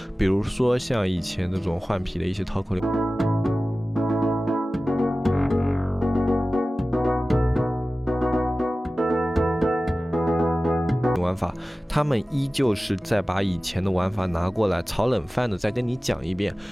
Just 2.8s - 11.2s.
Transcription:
Already playing: A1
2.82 A3 C#4 E4
2.94 A3 C#4 E4
3.19 A1 A3 C#4 E4
3.44 A1 A3 C#4 F#4
3.96 A3 C#4 E4
4.09 A3 C#4 E4
4.22 A3 C#4 E4
4.47 A3 C#4 E4
4.74 F#1
4.87 A#3 C#4 F#4
4.99 A#3 C#4 F#4
5.25 F#1 A#3 C#4 F#4
5.50 F#1 A#3 C#4 G#4
6.01 A#3 C#4 F#4
6.15 A#3 C#4 F#4
6.28 A#3 C#4 F#4
6.53 A#3 C#4 F#4
6.79 B1
6.93 B3 D#4 F#4
7.04 B3 D#4 F#4
7.30 B1 B3 D#4 A4
7.55 B1 B3 D#4 F#4
8.07 B3 D#4 F#4
8.21 B3 D#4 F#4
8.33 B3 D#4 F#4
8.59 B3 D#4 F#4
8.85 E2
8.98 B3 E4 A4
9.10 B3 E4 A4
9.36 E2 B3 E4 A4
9.61 E2 B3 E4 A4
9.87 E2
10.13 B3 E4 G#4
10.27 B3 E4 G#4
10.39 B3 E4 G#4
10.64 B3 E4 G#4
10.89 B1
11.04 B3 D4 F#4

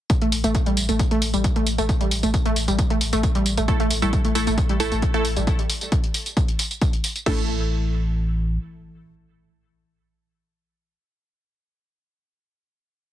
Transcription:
0.10 kick, closed hi-hat, tambourine
0.22 A1 A3, closed hi-hat
0.32 A1, open hi-hat, tambourine
0.44 A1 A3, closed hi-hat, tambourine
0.55 kick, closed hi-hat, tambourine
0.66 A1 G3, closed hi-hat
0.77 A1, open hi-hat, tambourine
0.89 A1 A3, closed hi-hat, tambourine
0.99 kick, closed hi-hat, tambourine
1.11 A1 A3, closed hi-hat
1.22 A1, open hi-hat, tambourine
1.34 A1 G3, closed hi-hat, tambourine
1.44 kick, closed hi-hat, tambourine
1.56 A1 A3, closed hi-hat
1.67 A1, open hi-hat, tambourine
1.78 A1 A3, closed hi-hat, tambourine
1.89 kick, closed hi-hat, tambourine
2.01 A1 G3, closed hi-hat
2.11 A1, open hi-hat, tambourine
2.23 A1 A3, closed hi-hat, tambourine
2.34 kick, closed hi-hat, tambourine
2.46 A1 A3, closed hi-hat
2.56 A1, open hi-hat, tambourine
2.68 A1 G3, closed hi-hat, tambourine
2.79 kick, closed hi-hat, tambourine
2.90 A1 A3, closed hi-hat
3.01 A1, open hi-hat, tambourine
3.13 A1 A3, closed hi-hat, tambourine
3.23 kick, closed hi-hat, tambourine
3.35 A1 G3, closed hi-hat
3.46 A1, open hi-hat, tambourine
3.57 A1 A3, closed hi-hat, tambourine
3.68 A3 E4 A4, kick, closed hi-hat, tambourine
3.80 A1 A3, closed hi-hat
3.91 A1, open hi-hat, tambourine
4.02 A1 G3 A3 E4 A4, closed hi-hat, tambourine
4.13 kick, closed hi-hat, tambourine
4.25 A1 A3, closed hi-hat
4.35 A1 A3 E4 A4, open hi-hat, tambourine
4.47 A1 A3, closed hi-hat, tambourine
4.58 kick, closed hi-hat, tambourine
4.69 A1 G3, closed hi-hat
4.80 A1 A3 E4 A4, open hi-hat, tambourine
4.92 A1 A3, closed hi-hat, tambourine
5.02 kick, closed hi-hat, tambourine
5.14 A1 A3 E4 A4, closed hi-hat
5.25 A1, open hi-hat, tambourine
5.37 A1 G3, closed hi-hat, tambourine
5.47 kick, closed hi-hat, tambourine
5.59 closed hi-hat
5.70 open hi-hat, tambourine
5.81 closed hi-hat, tambourine
5.92 kick, closed hi-hat, tambourine
6.04 closed hi-hat
6.14 open hi-hat, tambourine
6.26 closed hi-hat, tambourine
6.37 kick, closed hi-hat, tambourine
6.48 closed hi-hat
6.59 open hi-hat, tambourine
6.71 closed hi-hat, tambourine
6.81 kick, closed hi-hat, tambourine
6.93 closed hi-hat
7.04 open hi-hat, tambourine
7.16 closed hi-hat, tambourine
7.26 A1 A3 E4 A4, kick, snare, crash

